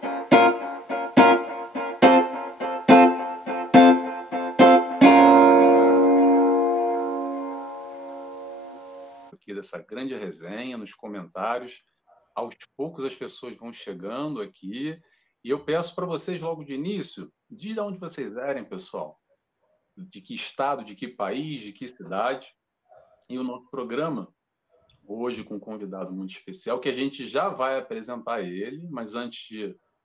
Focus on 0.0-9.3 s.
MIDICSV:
0, 0, Header, 1, 2, 480
1, 0, Start_track
1, 0, Key_signature, -5, "minor"
1, 0, Tempo, 857510
1, 895, Time_signature, 4, 2, 24, 8
1, 5217, End_track
2, 0, Start_track
2, 0, Title_t, "Clean electric guitar"
2, 0, Program_c, 0, 27
2, 177, Note_on_c, 0, 61, 74
2, 181, Note_on_c, 0, 65, 92
2, 185, Note_on_c, 0, 70, 99
2, 252, Note_off_c, 0, 61, 0
2, 254, Note_off_c, 0, 65, 0
2, 256, Note_off_c, 0, 70, 0
2, 655, Note_on_c, 0, 61, 89
2, 660, Note_on_c, 0, 65, 82
2, 663, Note_on_c, 0, 70, 96
2, 731, Note_off_c, 0, 61, 0
2, 733, Note_off_c, 0, 65, 0
2, 735, Note_off_c, 0, 70, 0
2, 1133, Note_on_c, 0, 60, 87
2, 1134, Note_on_c, 0, 65, 79
2, 1139, Note_on_c, 0, 69, 97
2, 1209, Note_off_c, 0, 60, 0
2, 1210, Note_off_c, 0, 65, 0
2, 1213, Note_off_c, 0, 69, 0
2, 1616, Note_on_c, 0, 60, 86
2, 1622, Note_on_c, 0, 65, 94
2, 1626, Note_on_c, 0, 69, 91
2, 1691, Note_off_c, 0, 60, 0
2, 1694, Note_off_c, 0, 65, 0
2, 1696, Note_off_c, 0, 69, 0
2, 2094, Note_on_c, 0, 60, 87
2, 2094, Note_on_c, 0, 65, 94
2, 2100, Note_on_c, 0, 69, 98
2, 2170, Note_off_c, 0, 60, 0
2, 2170, Note_off_c, 0, 65, 0
2, 2173, Note_off_c, 0, 69, 0
2, 2570, Note_on_c, 0, 60, 74
2, 2576, Note_on_c, 0, 65, 81
2, 2579, Note_on_c, 0, 69, 86
2, 2648, Note_off_c, 0, 60, 0
2, 2651, Note_off_c, 0, 65, 0
2, 2652, Note_off_c, 0, 69, 0
2, 2806, Note_on_c, 0, 61, 92
2, 2818, Note_on_c, 0, 65, 84
2, 2832, Note_on_c, 0, 70, 98
2, 4874, Note_off_c, 0, 61, 0
2, 4885, Note_off_c, 0, 65, 0
2, 4899, Note_off_c, 0, 70, 0
2, 5217, End_track
0, 0, End_of_file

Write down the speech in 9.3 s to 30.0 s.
aqui dessa grande resenha, nos comentários. Aos poucos as pessoas vão chegando aqui. E eu peço para vocês, logo de início, diz de onde vocês erem, pessoal. De que estado, de que país, de que cidade. E o nosso programa, hoje com um convidado muito especial, que a gente já vai apresentar ele, mas antes de,